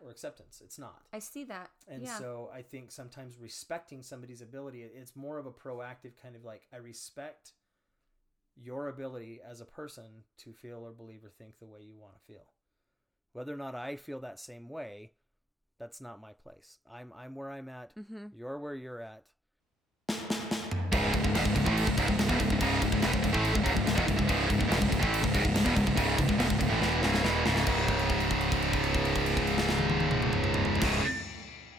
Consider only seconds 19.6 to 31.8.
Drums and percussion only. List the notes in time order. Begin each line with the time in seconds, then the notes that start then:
20.09 snare
20.30 snare
20.51 snare
20.71 mid tom
20.93 kick, crash
21.14 kick, crash
21.24 kick
21.35 snare, crash
21.45 kick
21.56 kick, crash
21.66 kick
21.77 crash
21.87 kick
21.98 kick, crash
22.08 kick
22.19 snare, crash
22.29 kick
22.40 kick, crash
22.50 kick
22.61 kick, crash
22.82 kick, crash
22.92 kick
23.02 snare, crash
23.13 kick
23.24 kick, crash
23.34 kick
23.45 crash
23.55 kick
23.66 kick, crash
23.77 kick
23.87 snare, crash
23.98 kick
24.08 kick, crash
24.19 kick
24.29 kick, crash
24.50 kick, crash
24.61 kick
24.72 snare, crash
24.82 kick
24.92 kick, crash
25.03 kick
25.14 crash
25.24 kick
25.35 kick, crash
25.45 kick
25.56 snare, crash
25.66 kick
25.77 kick, crash
25.87 kick
25.97 kick, crash
26.18 kick, crash
26.29 kick
26.40 snare, crash
26.50 kick
26.61 kick, crash
26.82 snare
27.03 snare
27.14 snare
27.25 snare
27.46 snare
27.56 snare
27.66 kick, crash
27.88 kick, crash
27.99 crash
28.10 kick, crash
28.20 crash
28.31 kick, crash
28.41 crash
28.52 kick, crash
28.62 crash
28.73 kick, crash
28.84 crash
28.94 kick, crash
29.05 crash
29.15 kick, crash
29.26 crash
29.37 kick, crash
29.47 crash
29.58 snare
29.69 snare
29.79 high tom
29.90 high tom
30.00 high tom
30.11 mid tom
30.22 mid tom
30.33 mid tom
30.44 mid tom
30.54 mid tom
30.65 floor tom
30.75 floor tom
30.81 kick, snare, crash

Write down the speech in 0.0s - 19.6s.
or acceptance. It's not. i see that And yeah so I think sometimes respecting somebody's ability, it's more of a proactive kind of like, I respect your ability as a person to feel or believe or think the way you want to feel. Whether or not I feel that same way, that's not my place. I'm I'm where I'm at, hmm you're where you're at,